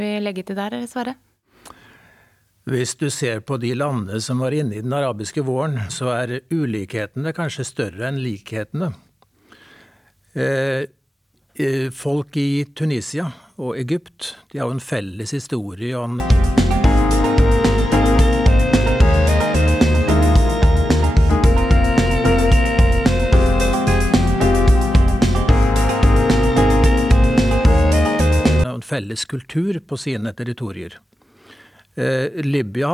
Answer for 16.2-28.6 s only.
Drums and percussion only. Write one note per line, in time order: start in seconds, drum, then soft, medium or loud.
16.30 kick loud
16.30 closed hi-hat medium
16.44 closed hi-hat soft
16.58 snare loud
16.58 tambourine medium
16.71 closed hi-hat medium
16.84 kick loud
16.84 open hi-hat medium
16.97 closed hi-hat soft
17.11 closed hi-hat loud
17.24 closed hi-hat medium
17.38 kick medium
17.38 closed hi-hat medium
17.51 closed hi-hat medium
17.64 snare loud
17.64 tambourine medium
17.78 closed hi-hat medium
17.92 closed hi-hat medium
18.05 closed hi-hat medium
18.19 kick medium
18.19 closed hi-hat medium
18.32 closed hi-hat medium
18.46 kick loud
18.46 closed hi-hat medium
18.59 closed hi-hat medium
18.73 snare loud
18.73 tambourine medium
18.87 closed hi-hat medium
19.00 kick loud
19.00 crash medium
19.14 closed hi-hat soft
19.27 closed hi-hat loud
19.40 closed hi-hat medium
19.54 closed hi-hat medium
19.68 closed hi-hat medium
19.81 snare loud
19.81 tambourine medium
19.95 closed hi-hat medium
20.09 closed hi-hat medium
20.22 closed hi-hat medium
20.35 kick medium
20.35 closed hi-hat medium
20.49 closed hi-hat medium
20.63 kick loud
20.63 closed hi-hat medium
20.77 closed hi-hat soft
20.90 snare loud
20.90 tambourine medium
21.04 closed hi-hat medium
21.17 kick medium
21.17 open hi-hat medium
21.30 closed hi-hat soft
21.44 kick loud
21.44 closed hi-hat loud
21.58 closed hi-hat medium
21.71 kick medium
21.71 closed hi-hat medium
21.84 closed hi-hat medium
21.98 snare loud
21.98 tambourine medium
22.11 closed hi-hat medium
22.25 closed hi-hat medium
22.39 closed hi-hat medium
22.52 kick medium
22.52 closed hi-hat loud
22.65 closed hi-hat medium
22.79 kick loud
22.79 closed hi-hat medium
22.92 closed hi-hat soft
23.06 snare loud
23.06 tambourine medium
23.19 closed hi-hat medium
23.33 kick loud
23.33 open hi-hat medium
23.46 closed hi-hat medium
23.60 closed hi-hat loud
23.73 closed hi-hat medium
23.87 closed hi-hat medium
24.00 closed hi-hat medium
24.14 snare loud
24.14 tambourine medium
24.27 closed hi-hat medium
24.41 closed hi-hat medium
24.55 closed hi-hat medium
24.68 kick medium
24.68 closed hi-hat medium
24.81 closed hi-hat medium
24.95 kick loud
24.95 closed hi-hat medium
25.08 closed hi-hat soft
25.22 snare loud
25.22 tambourine medium
25.36 closed hi-hat medium
25.49 kick loud
25.49 open hi-hat medium
25.63 closed hi-hat soft
25.76 closed hi-hat loud
25.89 closed hi-hat soft
26.03 kick medium
26.03 closed hi-hat medium
26.16 closed hi-hat medium
26.30 snare loud
26.30 tambourine medium
26.43 closed hi-hat medium
26.57 closed hi-hat medium
26.70 closed hi-hat medium
26.84 kick medium
26.84 closed hi-hat medium
26.97 closed hi-hat medium
27.11 kick loud
27.11 closed hi-hat medium
27.24 closed hi-hat soft
27.38 snare loud
27.38 tambourine medium
27.51 closed hi-hat medium
27.65 kick loud
27.65 open hi-hat medium
27.78 closed hi-hat soft
27.92 closed hi-hat loud
28.05 closed hi-hat soft
28.19 closed hi-hat medium
28.32 closed hi-hat medium
28.45 snare loud
28.45 tambourine medium
28.59 closed hi-hat medium